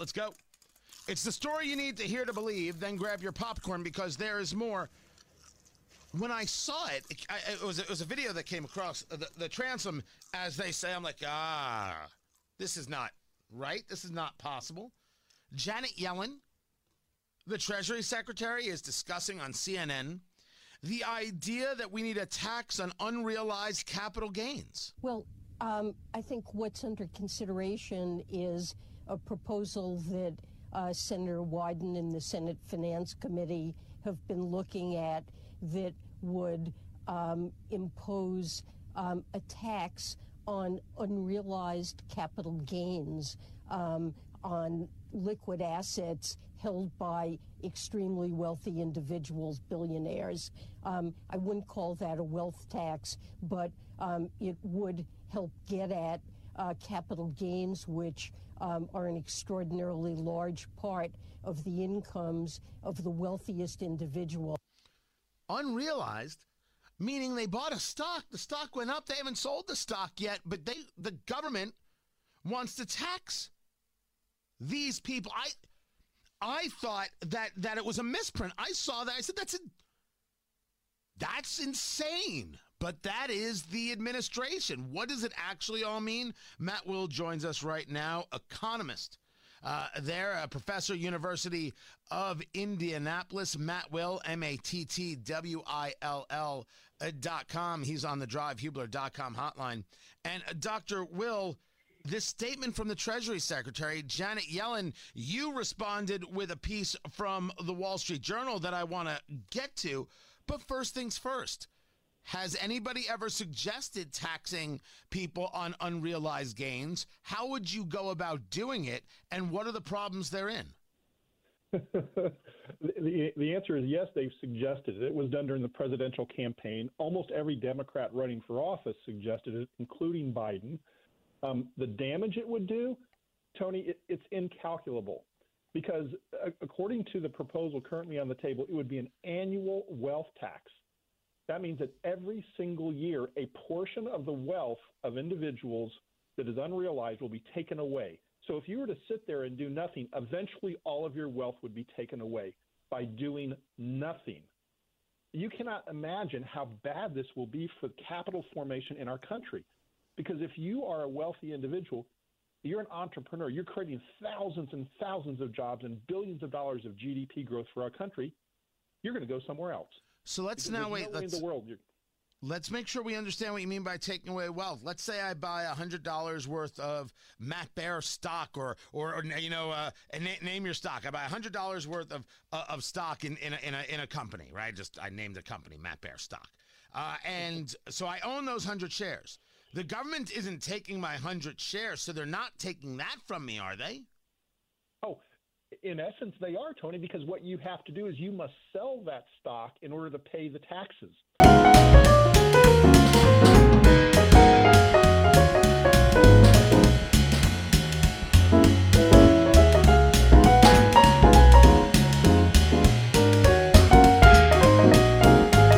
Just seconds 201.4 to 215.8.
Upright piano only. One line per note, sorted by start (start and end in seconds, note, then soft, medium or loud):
201.41 202.04 G#3 medium
201.41 202.04 B3 medium
201.41 202.04 D#4 medium
201.41 202.04 F4 medium
201.41 201.43 E5 medium
201.41 201.63 F5 medium
201.65 201.75 F#5 loud
201.77 201.94 D#5 medium
201.94 202.04 C#5 loud
202.06 202.23 D5 loud
202.25 202.35 F4 medium
202.36 202.53 G#4 medium
202.54 202.64 B4 loud
202.66 202.83 A#4 medium
202.83 202.93 F#3 medium
202.83 202.93 A#3 medium
202.83 202.94 C#4 medium
202.83 202.93 F4 medium
202.95 203.13 F4 medium
203.13 203.24 A#4 medium
203.25 203.75 C5 medium
203.41 203.52 F#3 medium
203.41 203.52 A#3 medium
203.41 203.52 C4 medium
203.41 203.52 F#4 medium
203.55 203.83 C4 medium
203.55 203.85 G#4 medium
203.85 204.13 D#4 medium
203.85 204.15 B4 medium
204.17 204.23 G#4 medium
204.17 204.22 D#5 medium
204.32 204.71 F3 medium
204.32 204.71 G#3 medium
204.32 204.72 B3 medium
204.32 204.72 D#4 medium
204.32 204.62 A#4 medium
204.32 204.65 F#5 loud
204.65 204.92 G#4 medium
204.65 204.92 F5 loud
204.94 205.21 F#4 medium
204.94 205.24 D#5 loud
205.24 205.34 G#4 medium
205.24 205.35 F5 medium
205.37 205.53 F4 medium
205.37 205.54 C#5 medium
205.55 205.82 F#4 medium
205.55 205.85 D#5 medium
205.85 206.13 F4 medium
205.85 206.16 C#5 medium
206.16 206.22 D#4 medium
206.16 206.41 B4 loud
206.23 206.40 F3 medium
206.23 206.40 G#3 medium
206.23 206.40 B3 medium
206.23 206.41 D#4 medium
206.44 206.54 F4 medium
206.44 206.54 C#5 medium
206.55 207.00 G#4 medium
206.55 207.00 D#5 medium
206.71 206.82 F3 medium
206.71 206.82 G#3 medium
206.71 206.83 B3 medium
206.71 206.83 D#4 medium
208.52 208.62 G#3 medium
208.52 208.62 A#3 medium
208.52 208.62 C#4 medium
208.52 208.62 E4 medium
208.96 209.10 E4 medium
208.96 209.12 B4 medium
209.11 209.22 G#3 medium
209.11 209.22 A#3 medium
209.11 209.22 C#4 medium
209.11 209.14 E4 medium
209.11 209.44 C#5 medium
209.15 209.42 E4 medium
209.46 209.56 E4 medium
209.46 209.56 C#5 medium
209.57 209.74 G#4 medium
209.57 209.74 E5 medium
209.75 209.80 F#4 medium
209.75 209.79 D#5 medium
209.87 210.42 G#4 medium
209.87 210.47 F5 medium
210.32 210.42 G#3 medium
210.32 210.42 B3 medium
210.32 210.43 D#4 medium
210.32 210.43 F4 medium
210.46 210.62 B4 medium
210.46 210.62 F#5 loud
210.65 210.92 B4 medium
210.65 210.95 G#5 loud
210.96 211.23 C#5 medium
210.96 211.22 A#5 loud
211.23 211.33 G#3 medium
211.23 211.33 B3 medium
211.23 211.33 D#4 medium
211.23 211.33 F4 medium
211.23 211.30 B4 medium
211.23 211.29 G#5 medium
211.35 211.52 B4 medium
211.35 211.54 G#5 medium
211.54 212.21 C#5 medium
211.54 212.39 A#5 medium
211.63 211.80 G#3 medium
211.63 211.81 B3 medium
211.63 211.81 D#4 medium
211.63 211.81 F4 medium
212.24 212.40 G#3 medium
212.24 212.41 C4 medium
212.24 212.41 D#4 medium
212.24 212.41 F4 medium
212.72 212.82 G#3 medium
212.72 212.82 B3 soft
212.72 212.82 D4 medium
212.72 212.83 F4 medium
213.14 213.43 D4 medium
213.14 213.45 A#4 medium
213.45 213.74 F#4 medium
213.45 213.75 C#5 medium
213.74 213.83 F#4 medium
213.74 213.79 D#5 medium
213.91 214.02 F#3 medium
213.91 214.02 A#3 medium
213.91 214.03 C#4 medium
213.91 214.02 F4 medium
213.91 214.21 A#4 medium
213.91 214.20 F#5 loud
214.22 214.52 G#4 medium
214.22 214.53 F5 loud
214.51 214.59 F#4 medium
214.51 214.56 D#5 medium
214.61 214.82 C5 medium
214.66 214.82 D#4 medium
214.79 214.92 F#3 medium
214.79 214.84 D#5 medium
214.83 214.93 A#3 medium
214.83 214.93 C4 medium
214.83 214.93 D#4 medium
214.83 214.88 F#4 medium
214.91 215.23 D#5 medium
214.96 215.23 F#4 medium
215.21 215.40 F#3 medium
215.21 215.40 A#3 medium
215.21 215.40 C4 medium
215.21 215.40 D#4 medium
215.21 215.50 F5 loud
215.26 215.52 G#4 medium
215.52 215.72 F5 medium
215.57 215.73 G#4 medium
215.71 215.78 D#5 medium